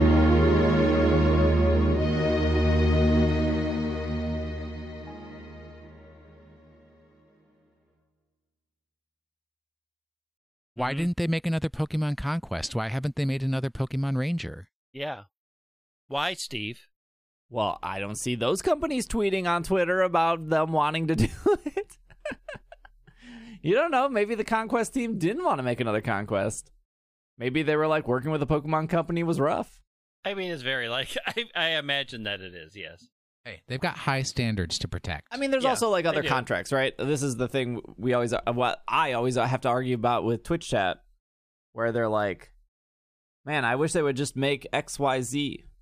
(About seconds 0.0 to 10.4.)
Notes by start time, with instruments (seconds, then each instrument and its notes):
Already playing: double bass section D#2, synth drone D#2, cello section D#3, viola section G#3 F4, violin section C#5
2.01 synth drone D#2, double bass section D#2, cello section D#3, viola section A#3 F#4, violin section D#5 A#6
2.80 violin section B6
5.07 viola section G#3 F4, grand piano G#5
5.87 violin section C#5
6.52 violin section A#6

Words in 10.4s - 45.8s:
Why Mhm. didn't they make another Pokemon Conquest? Why haven't they made another Pokemon Ranger? Yeah. Why, Steve? Well, I don't see those companies tweeting on Twitter about them wanting to do it. you don't know. Maybe the Conquest team didn't want to make another Conquest. Maybe they were like working with a Pokemon company was rough. I mean, it's very like I, I imagine that it is. Yes. Hey, they've got high standards to protect. I mean, there's Yeah, also like other contracts, right? This is the thing we always, uh, what I always have to argue about with Twitch chat. where they're like, man, I wish they would just make XYZ.